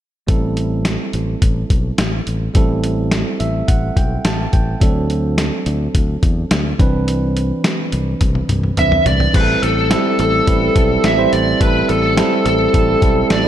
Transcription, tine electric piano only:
0.27 2.50 G3 medium
0.27 2.51 C4 medium
0.27 2.51 E4 medium
0.27 2.52 A4 medium
2.54 4.77 G3 medium
2.54 4.77 C4 medium
2.54 4.78 E4 medium
2.54 4.78 A4 medium
3.40 3.66 E5 medium
3.68 3.94 F#5 medium
3.97 4.23 G5 medium
4.25 4.51 A5 medium
4.53 4.79 G5 medium
4.80 6.75 F#3 medium
4.80 6.75 C4 medium
4.80 6.76 D4 medium
4.80 6.76 A4 medium
6.78 8.73 E3 medium
6.78 8.74 C4 medium
6.78 8.74 D4 medium
6.78 8.74 B4 medium
8.77 9.34 E3 soft
8.77 9.32 C4 soft
8.77 9.34 D4 soft
8.77 9.34 B4 medium
9.33 9.78 G3 medium
9.33 9.78 C4 medium
9.33 9.78 E4 medium
9.33 9.41 G#4 medium
9.41 9.82 A4 medium
9.90 10.35 G3 medium
9.90 10.35 C4 medium
9.90 10.35 E4 medium
9.90 10.35 A4 medium
10.47 10.69 G3 medium
10.47 10.69 C4 medium
10.47 10.70 E4 medium
10.47 10.70 B4 medium
10.75 11.08 G3 medium
10.75 11.09 C4 medium
10.75 11.09 E4 medium
10.75 11.09 A4 medium
11.18 11.51 G3 medium
11.18 11.51 C4 medium
11.18 11.51 E4 medium
11.18 11.52 C5 medium
11.60 12.05 G3 medium
11.60 12.05 C4 medium
11.60 12.05 E4 medium
11.60 12.05 A4 medium
12.17 12.61 G3 medium
12.17 12.61 C4 medium
12.17 12.61 E4 medium
12.17 12.62 A4 medium
12.73 12.96 G3 medium
12.73 12.96 C4 medium
12.73 12.96 E4 medium
12.73 12.96 A4 medium
13.01 13.35 G3 medium
13.01 13.35 C4 medium
13.01 13.35 E4 medium
13.01 13.35 A4 medium
13.44 13.48 G3 medium
13.44 13.48 C4 medium
13.44 13.48 E4 medium

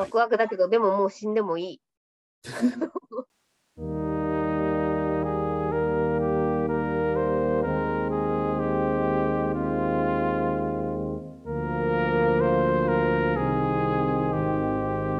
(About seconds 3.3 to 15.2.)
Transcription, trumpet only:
3.79 5.25 D#4 medium
5.24 5.74 G#4 soft
5.72 6.20 A#4 soft
6.20 6.68 G4 soft
6.69 7.18 A#4 soft
7.16 7.63 C5 medium
7.63 8.10 A#4 medium
8.11 8.61 G#4 soft
8.60 9.54 G4 medium
9.55 10.95 F4 medium
11.47 12.42 A#4 medium
12.41 12.90 C5 medium
12.88 13.38 A#4 medium
13.37 14.35 G#4 medium
14.33 15.19 G4 soft

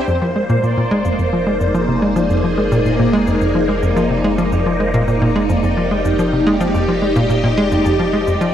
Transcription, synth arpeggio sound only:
0.08 0.19 F2 medium
0.22 0.29 F3 medium
0.36 0.40 G#3 medium
0.50 0.57 A#2 loud
0.63 0.75 A#2 medium
0.77 0.85 A#2 medium
0.91 1.03 G#3 loud
1.05 1.10 F2 medium
1.19 1.30 F2 medium
1.33 1.41 F3 medium
1.47 1.51 G#3 medium
1.61 1.68 F2 medium
1.74 1.86 F3 medium
1.88 1.96 C3 medium
2.02 2.14 G#3 loud
2.16 2.24 F3 medium
2.30 2.41 F2 medium
2.44 2.52 F3 medium
2.58 2.62 G#3 medium
2.72 2.79 A#2 loud
2.86 2.97 A#2 medium
2.99 3.07 A#2 medium
3.13 3.25 G#3 loud
3.27 3.32 F2 medium
3.41 3.53 F2 medium
3.55 3.63 F3 medium
3.69 3.74 G#3 medium
3.83 3.90 F2 medium
3.96 4.08 F3 medium
4.10 4.18 C3 medium
4.24 4.36 G#3 medium
4.38 4.46 F3 medium
4.52 4.64 F2 medium
4.66 4.74 F3 medium
4.80 4.85 G#3 medium
4.94 5.02 A#2 loud
5.08 5.19 A#2 medium
5.22 5.29 A#2 medium
5.36 5.47 G#3 loud
5.49 5.54 F2 medium
5.63 5.75 F2 medium
5.77 5.85 F3 medium
5.91 5.96 G#3 medium
6.05 6.13 F2 medium
6.19 6.30 F3 medium
6.33 6.40 C3 medium
6.47 6.58 G#3 loud
6.61 6.68 F3 medium
6.74 6.86 F2 medium
6.88 6.96 F3 medium
7.02 7.07 G#3 medium
7.16 7.24 A#2 loud
7.30 7.41 A#2 medium
7.44 7.52 A#2 loud
7.58 7.69 G#3 loud
7.72 7.76 F2 medium
7.86 7.97 F2 medium
7.99 8.07 F3 medium
8.13 8.18 G#3 medium
8.27 8.35 F2 medium
8.41 8.53 F3 medium

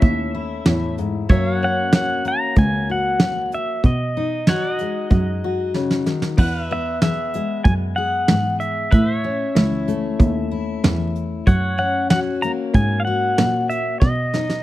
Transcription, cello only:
0.02 0.56 D#2 medium
0.66 1.20 E2 medium
1.30 2.24 F#2 medium
2.57 3.52 C#2 medium
3.84 4.79 B2 medium
5.11 6.06 F#2 medium
6.38 7.33 E2 medium
7.65 8.19 F#2 medium
8.29 8.83 G#2 medium
8.93 9.40 A2 medium
9.55 10.10 C#2 medium
10.20 10.74 D#2 medium
10.84 11.38 E2 medium
11.47 12.42 F#2 medium
12.74 13.28 G#2 loud
13.39 13.92 A#2 medium
14.02 14.62 B2 medium

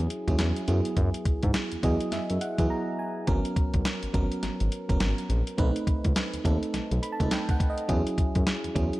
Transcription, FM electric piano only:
0.00 0.28 F#3 medium
0.00 0.28 C#4 medium
0.00 0.28 E4 medium
0.00 0.29 G#4 loud
0.28 0.66 F#3 medium
0.28 0.68 C#4 medium
0.28 0.67 E4 medium
0.28 0.68 G#4 medium
0.68 1.65 F#3 medium
0.68 1.65 B3 medium
0.68 1.65 E4 medium
0.68 1.65 G#4 medium
1.83 2.43 F#3 medium
1.83 2.43 B3 medium
1.83 2.43 E4 medium
1.83 2.44 G#4 medium
1.83 2.10 D#5 medium
2.13 2.39 E5 medium
2.41 2.68 F#5 medium
2.58 3.17 F#3 medium
2.58 3.18 B3 medium
2.58 3.18 E4 medium
2.58 3.18 G#4 medium
2.70 2.97 A#5 medium
2.99 3.26 G#5 medium
3.27 4.01 F#3 medium
3.27 4.02 B3 medium
3.27 4.02 C#4 medium
3.27 4.02 A#4 loud
4.13 4.73 F#3 medium
4.13 4.74 B3 medium
4.13 4.74 C#4 medium
4.13 4.74 A#4 medium
4.89 5.48 F#3 medium
4.89 5.48 B3 medium
4.89 5.48 C#4 medium
4.89 5.49 A#4 medium
5.58 6.32 A3 medium
5.58 6.32 C4 medium
5.58 6.33 D#4 medium
5.58 6.33 B4 loud
6.44 7.04 A3 medium
6.44 7.04 C4 medium
6.44 7.05 D#4 medium
6.44 7.05 A4 medium
7.03 7.11 B5 medium
7.12 7.30 A5 medium
7.20 7.79 A3 medium
7.20 7.79 C4 medium
7.20 7.79 D#4 medium
7.20 7.79 A4 medium
7.32 7.50 G5 medium
7.51 7.69 F#5 medium
7.70 7.88 D#5 medium
7.88 8.63 F#3 medium
7.88 8.63 C#4 medium
7.88 8.63 E4 medium
7.88 8.64 G#4 loud
8.75 9.00 F#3 medium
8.75 9.00 C#4 medium
8.75 9.00 E4 medium
8.75 9.00 G#4 medium

